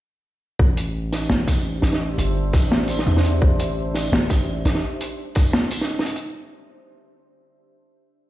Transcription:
0.59 1.29 A1 loud
0.59 4.83 D4 medium
0.59 kick loud
0.68 4.83 G4 medium
0.77 closed hi-hat medium
1.09 4.83 C5 medium
1.09 snare medium
1.09 tambourine medium
1.13 4.83 E5 medium
1.13 closed hi-hat medium
1.30 1.82 A1 loud
1.30 snare loud
1.48 kick medium
1.48 snare medium
1.48 closed hi-hat medium
1.48 tambourine medium
1.82 2.17 A1 loud
1.82 snare medium
1.82 closed hi-hat medium
1.93 snare medium
2.18 2.52 G1 loud
2.18 closed hi-hat medium
2.53 3.05 A1 medium
2.53 kick loud
2.53 snare soft
2.53 closed hi-hat medium
2.53 tambourine medium
2.71 snare loud
2.71 snare medium
2.88 closed hi-hat medium
2.88 tambourine medium
2.99 snare medium
3.07 3.41 E2 loud
3.17 snare medium
3.25 closed hi-hat medium
3.42 4.11 A1 loud
3.42 kick loud
3.60 closed hi-hat medium
3.95 snare medium
3.95 closed hi-hat medium
3.95 tambourine medium
4.12 4.64 A1 loud
4.12 snare loud
4.30 kick medium
4.30 snare soft
4.30 closed hi-hat medium
4.30 tambourine medium
4.65 4.82 A1 loud
4.65 snare medium
4.65 closed hi-hat medium
4.75 snare medium
5.01 closed hi-hat medium
5.35 kick loud
5.35 snare soft
5.35 closed hi-hat medium
5.35 tambourine medium
5.53 snare loud
5.53 snare medium
5.71 closed hi-hat medium
5.71 tambourine medium
5.81 snare medium
5.99 snare medium
6.06 closed hi-hat medium
6.16 closed hi-hat medium

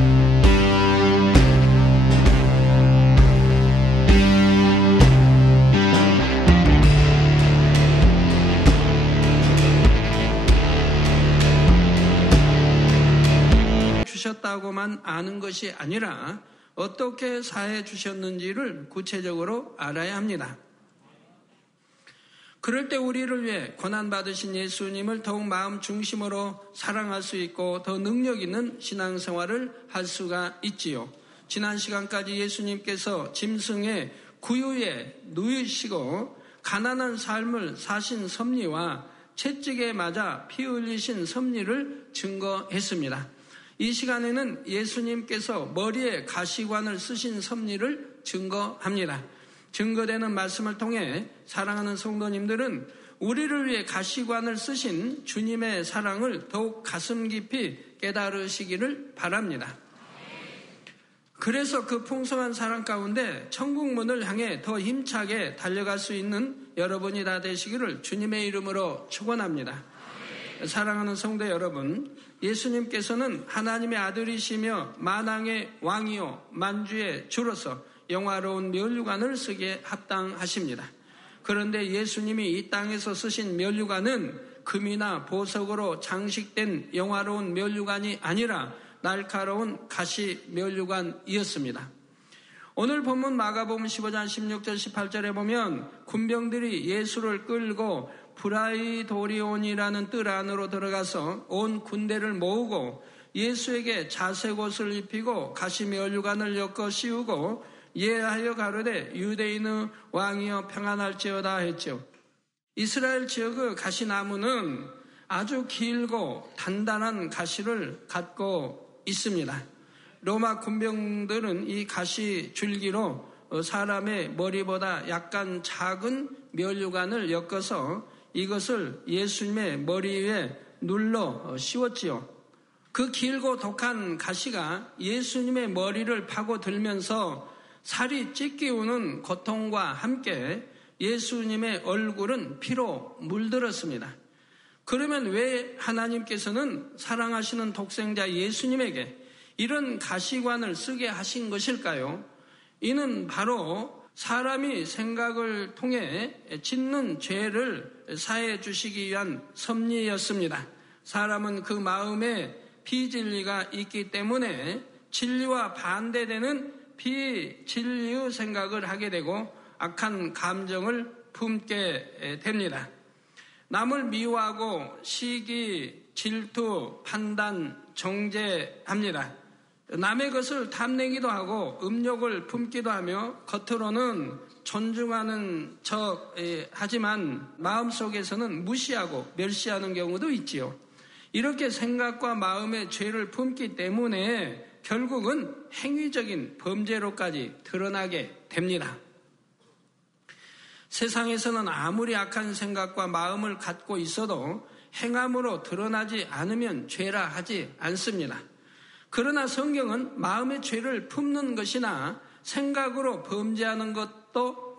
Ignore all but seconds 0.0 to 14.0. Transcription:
0.00 0.40 C2 loud
0.00 0.42 C3 loud
0.00 6.79 C3 medium
0.00 6.79 G3 medium
0.00 6.79 D4 medium
0.43 1.31 G2 loud
0.43 1.34 G3 loud
0.43 kick loud
0.43 open hi-hat medium
1.34 2.22 C2 medium
1.34 2.24 C3 loud
1.34 kick loud
1.34 snare loud
1.34 open hi-hat medium
2.09 snare soft
2.25 3.13 C2 loud
2.25 3.16 C3 loud
2.25 kick loud
2.25 open hi-hat medium
3.17 4.05 C2 loud
3.17 4.08 C3 loud
3.17 kick loud
3.17 open hi-hat medium
4.08 4.96 G2 medium
4.08 4.98 G3 loud
4.08 kick loud
4.08 open hi-hat medium
4.99 5.70 C2 medium
4.99 5.72 C3 loud
4.99 kick loud
4.99 snare loud
4.99 open hi-hat medium
5.73 6.16 G2 medium
5.73 6.17 G3 loud
5.93 snare medium
6.17 6.45 C2 medium
6.17 6.44 C3 loud
6.47 6.63 F2 loud
6.47 6.64 F3 loud
6.47 mid tom loud
6.65 6.81 D2 medium
6.65 6.81 D3 loud
6.65 floor tom loud
6.81 7.98 D1 loud
6.81 8.01 D2 loud
6.81 14.03 D3 medium
6.81 14.03 A3 medium
6.81 14.03 E4 medium
6.81 kick loud
6.81 crash loud
7.39 ride medium
7.75 ride loud
8.02 8.62 F1 loud
8.02 8.65 F2 loud
8.02 kick loud
8.30 ride medium
8.65 9.81 D1 medium
8.65 9.84 D2 loud
8.65 kick loud
8.65 snare loud
8.65 ride medium
9.22 ride medium
9.41 snare soft
9.57 ride loud
9.85 10.45 A1 medium
9.85 10.47 A2 medium
9.85 kick loud
10.13 ride medium
10.48 11.64 D1 medium
10.48 11.66 D2 loud
10.48 kick loud
10.48 ride loud
11.05 ride medium
11.40 ride loud
11.68 12.29 F1 loud
11.68 12.31 F2 loud
11.68 kick loud
11.97 ride medium
12.31 13.48 D1 loud
12.31 13.51 D2 loud
12.31 kick loud
12.31 snare loud
12.31 ride loud
12.88 ride medium
13.24 ride medium
13.52 14.03 A1 medium
13.52 14.03 A2 loud
13.52 kick loud
13.80 ride medium

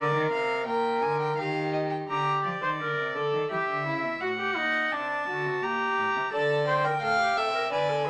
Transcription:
0.00 0.14 D3 loud
0.00 0.66 A#4 medium
0.00 0.31 D5 medium
0.15 0.32 D#3 loud
0.32 0.69 C3 loud
0.32 0.66 F5 medium
0.67 1.04 A#2 medium
0.67 1.40 A#4 medium
0.67 1.04 G5 medium
1.02 1.37 D3 medium
1.02 1.19 G#5 medium
1.20 1.37 G5 medium
1.37 2.07 D#3 loud
1.37 2.09 G4 medium
1.37 1.73 F5 medium
1.73 1.80 D#5 medium
1.90 1.98 G5 medium
2.09 2.42 D3 medium
2.09 2.59 G4 loud
2.09 2.42 A#5 medium
2.44 2.51 F3 medium
2.44 3.49 D5 medium
2.62 2.82 D#3 medium
2.62 2.69 C5 medium
2.80 2.97 D3 medium
2.80 3.15 A#4 medium
2.97 3.17 C3 medium
3.15 3.32 D3 medium
3.15 3.51 A4 medium
3.33 3.40 D#3 medium
3.51 3.58 E3 medium
3.51 3.86 G4 medium
3.51 4.22 E5 medium
3.69 3.88 D3 medium
3.86 4.06 C#3 medium
3.86 4.21 E4 medium
4.04 4.21 B2 medium
4.21 4.57 A2 medium
4.21 4.29 F#4 loud
4.21 4.94 F#5 medium
4.39 4.58 G4 medium
4.57 4.92 A#2 medium
4.57 4.94 D#4 loud
4.92 5.28 C3 medium
4.92 5.28 D4 medium
4.92 5.65 A5 medium
5.28 5.47 D3 medium
5.28 5.64 F#4 loud
5.46 5.63 C3 medium
5.63 5.97 A#2 medium
5.63 6.32 G4 loud
5.63 6.32 A#5 medium
5.98 6.05 A2 medium
6.16 6.22 C3 medium
6.32 7.01 D3 medium
6.32 6.67 A4 loud
6.32 6.86 D5 loud
6.32 6.67 A5 medium
6.67 6.86 C5 medium
6.67 7.70 G5 medium
6.85 7.04 A#4 medium
6.85 7.02 G5 medium
7.02 7.37 A2 medium
7.02 7.19 A4 medium
7.02 7.39 F5 loud
7.20 7.38 G4 medium
7.37 7.73 C3 medium
7.37 7.53 A4 medium
7.37 7.71 E5 loud
7.54 7.61 A#4 medium
7.71 8.08 D3 medium
7.71 7.90 B4 medium
7.71 8.06 D5 loud
7.71 8.10 G#5 medium
7.89 8.07 A4 medium
8.05 8.10 G#4 medium

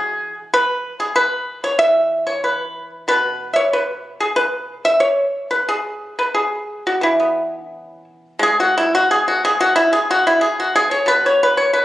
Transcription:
0.00 1.16 E3 soft
0.00 0.34 G#4 medium
0.54 0.98 B4 medium
1.00 1.15 G#4 medium
1.16 1.60 B4 medium
1.64 1.78 C#5 medium
1.79 3.73 E3 soft
1.79 2.24 E5 medium
2.27 2.43 C#5 medium
2.44 2.89 B4 medium
3.08 5.02 B2 soft
3.08 3.50 B4 medium
3.53 3.72 C#5 medium
3.53 3.58 E5 medium
3.73 4.19 B4 medium
4.20 4.36 G#4 medium
4.36 4.82 B4 medium
4.85 5.01 E5 medium
5.00 5.47 C#5 medium
5.51 5.67 B4 medium
5.69 6.15 G#4 medium
6.19 6.34 B4 medium
6.35 6.82 G#4 medium
6.87 7.02 F#4 soft
7.01 9.09 E3 soft
7.01 7.70 E4 medium
7.20 8.59 B3 soft
7.70 8.04 C#4 medium
8.39 10.42 G#3 medium
8.39 8.59 G#4 medium
8.60 8.75 F#4 medium
8.78 8.93 E4 medium
8.95 9.10 F#4 medium
9.11 9.26 G#4 medium
9.28 9.43 F#4 medium
9.45 9.60 G#4 medium
9.60 9.75 F#4 medium
9.76 9.92 E4 medium
9.93 10.09 G#4 medium
10.11 10.26 F#4 medium
10.27 10.41 E4 medium
10.41 10.58 G#4 medium
10.60 10.75 F#4 medium
10.76 10.91 G#4 medium
10.91 11.07 C#5 medium
11.06 11.84 B2 medium
11.06 11.23 B4 medium
11.26 11.41 C#5 medium
11.43 11.57 B4 medium
11.57 11.72 C#5 medium
11.73 11.84 B4 medium

